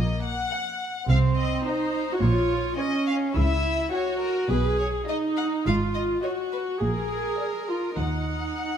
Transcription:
0.00 0.40 A#1 medium
0.00 0.40 A#2 medium
0.00 0.20 A#3 medium
0.00 0.23 D#5 soft
0.25 1.07 F#5 medium
0.51 0.59 F#5 soft
1.07 1.53 C2 medium
1.07 1.53 C3 medium
1.07 1.61 C4 medium
1.07 1.17 F5 medium
1.36 1.64 D#5 medium
1.64 2.15 D#4 medium
1.64 2.20 C5 medium
1.64 2.08 D#5 soft
2.14 2.21 F#4 medium
2.20 2.67 A#1 medium
2.20 2.67 A#2 medium
2.20 2.79 F4 medium
2.20 2.77 C#5 soft
2.78 3.35 C#4 medium
2.78 3.22 C#5 soft
2.78 3.07 D#5 medium
3.07 3.15 F5 soft
3.35 3.81 C#2 medium
3.35 3.82 C#3 medium
3.35 3.93 E4 medium
3.35 3.92 E5 medium
3.92 4.50 F#4 medium
3.92 4.21 C#5 soft
3.92 4.36 F#5 soft
4.22 4.50 A#4 soft
4.50 4.96 B1 medium
4.50 4.97 B2 medium
4.50 5.09 G#4 medium
4.50 4.79 B4 soft
4.79 4.87 C#5 soft
5.08 5.65 D#4 medium
5.08 5.51 D#5 soft
5.08 5.17 D#5 medium
5.37 5.45 F#5 soft
5.66 6.11 G#1 soft
5.66 6.11 G#2 medium
5.66 6.23 F4 medium
5.66 5.74 F5 medium
5.95 6.03 D#5 soft
6.23 6.80 F#4 medium
6.23 6.31 C#5 soft
6.23 6.66 D#5 soft
6.52 6.60 B4 soft
6.80 7.27 A#1 soft
6.80 7.27 A#2 soft
6.80 7.68 G#4 medium
6.80 7.96 A#4 soft
7.39 7.83 D5 soft
7.69 7.98 F4 soft
7.98 8.45 D#2 soft
7.98 8.45 D#3 soft
7.98 8.78 D#4 soft
7.98 8.78 F#5 soft
8.58 8.78 F#5 soft

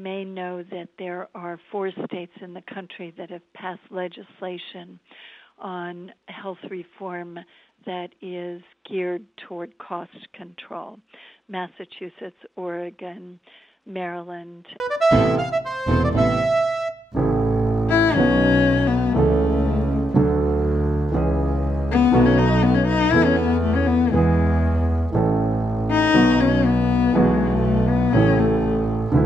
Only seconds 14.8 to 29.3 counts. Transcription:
14.90 14.95 D5 medium
15.01 15.35 E5 medium
15.11 15.33 A1 medium
15.11 15.33 A2 medium
15.11 15.33 C3 medium
15.11 15.33 A3 medium
15.11 15.33 B3 medium
15.11 15.33 C4 medium
15.11 15.34 E4 medium
15.11 15.33 A4 medium
15.38 15.49 F5 medium
15.52 15.58 E5 medium
15.65 16.03 C5 medium
15.87 16.09 E1 medium
15.87 16.09 E1 soft
15.87 16.09 E2 soft
15.87 16.09 C3 soft
15.87 16.09 A3 soft
15.87 16.09 B3 soft
15.87 16.09 C4 soft
15.87 16.09 E4 soft
15.87 16.09 A4 soft
16.04 16.09 D5 medium
16.12 16.34 A1 soft
16.12 16.35 A1 soft
16.12 16.35 A2 soft
16.12 16.35 C3 soft
16.12 16.35 A3 soft
16.12 16.34 B3 soft
16.12 16.35 B3 soft
16.12 16.34 C4 soft
16.12 16.35 E4 soft
16.12 16.35 A4 soft
16.17 16.88 E5 medium
17.14 18.10 A1 medium
17.14 18.11 A1 medium
17.14 18.12 A2 medium
17.14 18.11 C#3 soft
17.14 18.11 E3 soft
17.14 18.12 A3 soft
17.19 18.13 E4 medium
17.90 18.16 E4 medium
18.14 19.11 B1 medium
18.14 19.12 B2 medium
18.14 19.10 D#3 medium
18.14 19.11 F#3 soft
18.14 19.12 B3 soft
18.14 18.89 C#4 medium
18.19 19.12 F#4 medium
18.87 19.14 B3 medium
19.12 20.10 C#2 medium
19.12 20.09 E3 medium
19.12 20.13 A3 medium
19.12 20.10 A3 soft
19.16 20.10 C#3 medium
19.16 20.10 C#4 soft
19.16 20.11 A4 medium
20.14 21.09 D2 medium
20.14 21.09 D3 medium
20.14 21.08 F#3 medium
20.14 21.09 A3 soft
20.14 21.10 D4 medium
20.14 21.10 A4 medium
21.12 22.08 C#2 medium
21.12 22.08 C#3 medium
21.12 22.07 E3 medium
21.12 22.08 G#3 soft
21.12 22.09 C#4 soft
21.16 22.09 G#4 medium
21.92 22.27 B3 medium
22.11 23.08 B1 medium
22.11 23.08 B2 medium
22.11 23.07 D#3 medium
22.11 23.08 A3 medium
22.11 23.08 B3 soft
22.11 23.09 F#4 medium
22.26 22.40 C#4 medium
22.38 22.65 D#4 medium
22.63 22.76 B3 medium
22.74 22.87 C#4 medium
22.88 23.14 D#4 medium
23.12 24.08 E2 medium
23.12 24.08 E3 medium
23.12 24.08 A3 soft
23.12 24.09 B3 soft
23.12 23.26 E4 loud
23.16 24.10 A4 medium
23.25 23.38 C#4 medium
23.37 23.62 B3 medium
23.62 23.77 A3 medium
23.75 23.89 C#4 medium
23.87 24.13 B3 medium
24.11 25.09 E2 medium
24.11 24.13 E3 medium
24.11 25.09 E3 medium
24.11 24.88 G#3 medium
24.11 25.09 G#3 soft
24.11 25.10 B3 soft
24.16 25.10 G#4 medium
25.12 26.09 A1 medium
25.12 26.10 A1 medium
25.12 26.10 A2 medium
25.12 26.09 E3 soft
25.12 26.09 A3 soft
25.12 26.10 C#4 soft
25.12 26.10 A4 medium
25.91 26.42 D#4 loud
26.13 27.09 B1 medium
26.13 27.09 B2 medium
26.13 27.08 D#3 medium
26.13 27.09 F#3 medium
26.13 27.10 B3 soft
26.13 27.10 F#4 medium
26.40 26.67 C#4 medium
26.65 27.17 B3 medium
27.13 28.08 B1 medium
27.13 28.08 B2 medium
27.13 28.07 E3 medium
27.13 27.54 G#3 medium
27.13 28.09 B3 soft
27.13 28.08 G#4 soft
27.17 28.09 F#4 medium
27.53 27.91 A3 medium
27.89 28.14 B3 medium
28.13 29.07 A1 medium
28.13 29.08 A1 medium
28.13 29.08 A2 medium
28.13 29.07 C#3 medium
28.13 29.07 E3 medium
28.13 29.08 A3 soft
28.13 28.40 C#4 medium
28.17 29.09 E4 medium
28.39 28.88 A3 medium
29.12 29.26 D2 medium
29.12 29.26 D3 medium
29.12 29.26 E3 soft
29.12 29.26 A3 soft
29.16 29.26 E4 medium

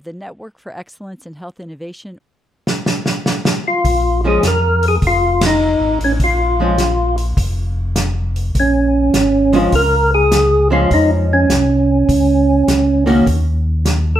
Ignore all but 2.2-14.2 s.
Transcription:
2.67 snare medium
2.86 snare medium
3.06 snare medium
3.26 snare medium
3.45 snare medium
3.68 4.21 F4 medium
3.84 4.39 A#1 medium
3.84 kick soft
3.84 open hi-hat soft
4.24 4.41 F3 soft
4.24 4.42 G#3 medium
4.24 4.42 C#4 medium
4.24 4.44 G#4 medium
4.43 4.98 F2 medium
4.43 snare medium
4.43 closed hi-hat soft
4.47 4.86 A#4 medium
4.83 open hi-hat soft
4.88 4.96 G#4 medium
5.02 5.76 F1 medium
5.02 kick soft
5.02 open hi-hat soft
5.07 5.45 F4 medium
5.41 snare medium
5.41 ride medium
5.46 5.99 D#4 medium
5.80 5.98 G#1 medium
5.99 6.18 A1 medium
5.99 open hi-hat soft
6.04 6.12 C#4 medium
6.19 7.33 A#1 medium
6.19 kick soft
6.19 open hi-hat soft
6.24 7.16 F4 medium
6.60 6.77 F3 soft
6.60 6.77 G#3 soft
6.60 6.78 C#4 soft
6.78 snare medium
6.78 closed hi-hat soft
7.18 open hi-hat soft
7.37 8.51 F1 medium
7.37 kick soft
7.37 open hi-hat soft
7.96 snare medium
7.96 closed hi-hat medium
8.36 open hi-hat soft
8.55 9.10 A#1 medium
8.55 kick soft
8.55 open hi-hat soft
8.60 9.58 C#4 medium
9.13 9.68 G#1 medium
9.13 snare medium
9.13 closed hi-hat soft
9.53 9.71 F3 medium
9.53 9.71 G#3 medium
9.53 9.71 C#4 medium
9.53 9.75 F4 medium
9.53 open hi-hat soft
9.72 10.86 C#2 medium
9.72 10.11 A#4 loud
9.72 kick soft
9.72 open hi-hat soft
10.14 10.68 G#4 loud
10.32 snare medium
10.32 closed hi-hat medium
10.70 11.45 F3 medium
10.70 11.45 G#3 medium
10.70 11.46 C#4 medium
10.70 10.90 F4 medium
10.91 11.45 F2 medium
10.91 11.11 D#4 medium
10.91 kick soft
10.91 open hi-hat soft
11.33 13.04 C#4 medium
11.49 12.04 C2 medium
11.49 snare medium
11.49 closed hi-hat soft
12.08 12.63 C#2 medium
12.08 kick soft
12.08 open hi-hat soft
12.67 13.22 C#2 medium
12.67 snare medium
12.67 closed hi-hat medium
13.06 13.24 D#3 medium
13.06 13.24 A#3 medium
13.06 13.24 C#4 medium
13.06 13.24 F#4 medium
13.06 open hi-hat soft
13.26 14.20 D#2 medium
13.26 kick soft
13.26 open hi-hat soft
13.85 snare medium
13.85 closed hi-hat soft
14.16 14.20 A4 medium

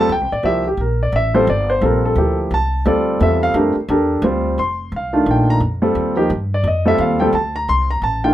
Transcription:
0.00 0.11 A5 loud
0.09 0.21 D2 medium
0.09 0.32 G5 medium
0.21 0.32 C2 medium
0.32 0.43 A1 medium
0.32 0.45 D5 medium
0.43 0.77 C2 medium
0.43 0.63 F3 medium
0.43 0.63 A#3 medium
0.43 0.63 E4 medium
0.43 0.63 G4 medium
0.43 0.66 E5 loud
0.68 0.79 G4 medium
0.77 1.12 A#1 medium
0.77 1.01 A#4 medium
1.03 1.14 D5 medium
1.12 1.46 A1 medium
1.12 1.35 E5 loud
1.34 1.46 G3 medium
1.34 1.46 C4 medium
1.34 1.47 F4 medium
1.34 1.47 A4 medium
1.34 1.47 C5 medium
1.47 1.81 G1 medium
1.47 1.70 D5 medium
1.70 1.82 C5 medium
1.81 2.15 A#1 medium
1.81 2.15 G3 medium
1.81 2.15 C4 medium
1.81 2.16 F4 medium
1.81 2.04 A4 medium
1.81 2.05 A#4 medium
2.05 2.37 A4 medium
2.16 2.50 D2 loud
2.16 2.51 F3 medium
2.16 2.52 A#3 medium
2.16 2.52 E4 medium
2.16 2.52 G4 medium
2.51 2.84 C2 medium
2.51 2.85 A5 medium
2.86 3.19 D2 medium
2.86 3.19 G3 medium
2.86 3.19 C4 medium
2.86 3.19 F4 medium
2.86 3.19 A4 medium
2.86 3.19 D5 medium
3.20 3.53 E2 loud
3.20 3.72 G3 medium
3.20 3.72 C4 medium
3.20 3.72 F4 medium
3.20 3.72 A4 medium
3.20 3.42 E5 medium
3.43 3.55 F5 loud
3.54 3.74 F2 loud
3.54 3.74 A3 medium
3.54 3.74 D4 medium
3.54 3.74 G4 medium
3.54 3.74 A#4 medium
3.75 muted upright bass stroke soft
3.88 4.21 E2 medium
3.88 4.23 D4 medium
3.88 4.23 G4 medium
3.88 4.23 A4 medium
3.88 4.23 A#4 medium
4.22 4.56 D2 loud
4.22 4.58 G3 medium
4.22 4.58 C4 medium
4.22 4.58 F4 medium
4.22 4.58 C5 medium
4.58 4.91 F1 medium
4.58 4.91 C6 medium
4.92 5.26 C2 medium
4.96 5.27 F5 medium
5.13 5.58 D#3 medium
5.13 5.59 A3 medium
5.13 5.59 D4 medium
5.13 5.59 F4 medium
5.26 5.60 A#1 loud
5.31 5.50 G5 medium
5.50 5.58 A#5 loud
5.60 5.94 F2 medium
5.82 6.15 G3 medium
5.82 6.15 C4 medium
5.82 6.15 F4 medium
5.82 6.15 A4 medium
5.95 6.29 D#2 medium
6.16 6.29 F3 medium
6.16 6.29 A#3 medium
6.16 6.29 D#4 medium
6.16 6.29 G4 medium
6.30 6.63 G2 medium
6.54 6.66 D5 medium
6.64 6.98 F2 medium
6.64 6.87 D#5 medium
6.86 7.18 G3 medium
6.86 7.18 C4 medium
6.86 7.18 F4 medium
6.86 7.19 A4 medium
6.86 7.00 E5 loud
6.98 7.32 D#2 loud
6.98 7.21 F5 medium
7.20 7.33 G3 medium
7.20 7.33 C4 medium
7.20 7.33 F4 medium
7.20 7.33 A4 medium
7.20 7.33 G5 medium
7.33 7.67 D2 medium
7.33 7.55 A5 medium
7.56 7.68 A#5 medium
7.68 8.01 C2 medium
7.68 7.89 C6 loud
7.91 8.03 A#5 medium
8.02 8.33 A1 medium
8.02 8.24 A5 medium
8.24 8.33 D#3 medium
8.24 8.33 A3 medium
8.24 8.33 D4 medium
8.24 8.33 F4 medium
8.24 8.33 G5 medium

